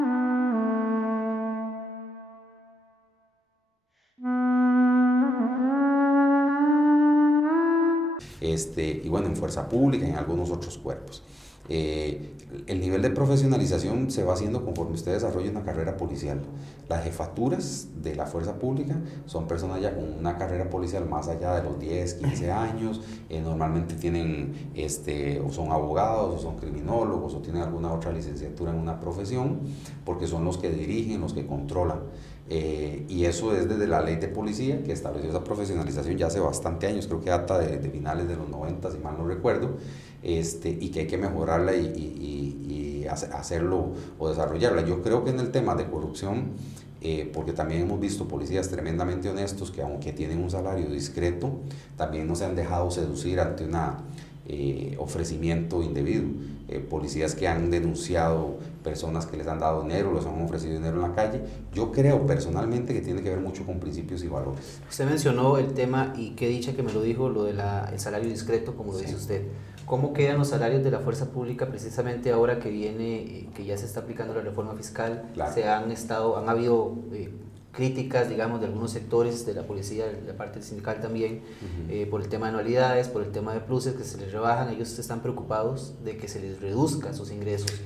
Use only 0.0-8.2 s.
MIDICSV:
0, 0, Header, 1, 2, 480
1, 0, Start_track
1, 0, Key_signature, 2, "minor"
1, 0, Tempo, 920245
1, 26, Time_signature, 4, 2, 24, 8
1, 4273, End_track
2, 0, Start_track
2, 0, Title_t, "Duduk"
2, 0, Program_c, 0, 69
2, 28, Note_on_c, 0, 59, 70
2, 278, Note_on_c, 0, 57, 69
2, 286, Note_off_c, 0, 59, 0
2, 999, Note_off_c, 0, 57, 0
2, 2193, Note_on_c, 0, 59, 82
2, 2724, Note_on_c, 0, 61, 47
2, 2732, Note_off_c, 0, 59, 0
2, 2768, Note_on_c, 0, 59, 54
2, 2775, Note_off_c, 0, 61, 0
2, 2818, Note_on_c, 0, 57, 58
2, 2825, Note_off_c, 0, 59, 0
2, 2860, Note_on_c, 0, 59, 52
2, 2867, Note_off_c, 0, 57, 0
2, 2910, Note_on_c, 0, 61, 79
2, 2918, Note_off_c, 0, 59, 0
2, 3385, Note_on_c, 0, 62, 78
2, 3393, Note_off_c, 0, 61, 0
2, 3861, Note_off_c, 0, 62, 0
2, 3864, Note_on_c, 0, 64, 76
2, 4188, Note_off_c, 0, 64, 0
2, 4273, End_track
0, 0, End_of_file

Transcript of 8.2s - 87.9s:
este, y bueno, en fuerza pública en algunos otros cuerpos. Eh, el nivel de profesionalización se va haciendo conforme usted desarrolla una carrera policial. Las jefaturas de la fuerza pública son personas ya con una carrera policial más allá de los 10, 15 años, eh, normalmente tienen, este, o son abogados, o son criminólogos, o tienen alguna otra licenciatura en una profesión, porque son los que dirigen, los que controlan. Eh, y eso es desde la ley de policía que estableció esa profesionalización ya hace bastante años, creo que data de, de finales de los 90, si mal no recuerdo este, y que hay que mejorarla y, hacerlo o desarrollarla. Yo creo que en el tema de corrupción, eh, porque también hemos visto policías tremendamente honestos que aunque tienen un salario discreto, también no se han dejado seducir ante un eh, ofrecimiento indebido. Eh, policías que han denunciado personas que les han dado dinero, les han ofrecido dinero en la calle. Yo creo personalmente que tiene que ver mucho con principios y valores. Usted mencionó el tema, y qué dicha que me lo dijo, lo del salario discreto, como lo dice usted. ¿Cómo quedan los salarios de la fuerza pública precisamente ahora que viene, eh, que ya se está aplicando la reforma fiscal? Se han estado, han habido eh, críticas, digamos, de algunos sectores de la policía, de la parte sindical también, eh, por el tema de anualidades, por el tema de pluses que se les rebajan. Ellos están preocupados de que se les reduzca sus ingresos.